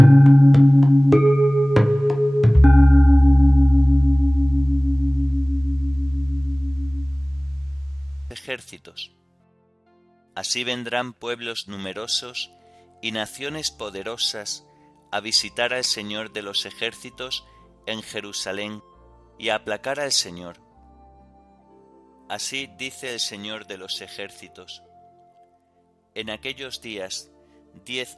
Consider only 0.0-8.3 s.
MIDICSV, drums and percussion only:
0, 0, Header, 1, 2, 480
1, 0, Start_track
1, 0, Tempo, 1156069
1, 468, Tempo, 1307190
1, 948, Tempo, 1398601
1, 949, Time_signature, 4, 2, 24, 8
1, 2963, End_track
2, 0, Start_track
2, 0, Title_t, "Kendang"
2, 108, Note_on_c, 9, 62, 25
2, 149, Note_off_c, 9, 62, 0
2, 226, Note_on_c, 9, 62, 24
2, 226, Note_on_c, 9, 64, 61
2, 267, Note_off_c, 9, 62, 0
2, 267, Note_off_c, 9, 64, 0
2, 344, Note_on_c, 9, 62, 26
2, 385, Note_off_c, 9, 62, 0
2, 466, Note_on_c, 9, 62, 24
2, 466, Note_on_c, 9, 64, 67
2, 503, Note_off_c, 9, 62, 0
2, 503, Note_off_c, 9, 64, 0
2, 701, Note_on_c, 9, 62, 27
2, 701, Note_on_c, 9, 63, 62
2, 701, Note_on_c, 9, 64, 63
2, 738, Note_off_c, 9, 62, 0
2, 738, Note_off_c, 9, 63, 0
2, 738, Note_off_c, 9, 64, 0
2, 824, Note_on_c, 9, 62, 26
2, 861, Note_off_c, 9, 62, 0
2, 948, Note_on_c, 9, 64, 71
2, 983, Note_off_c, 9, 64, 0
2, 2963, End_track
0, 0, End_of_file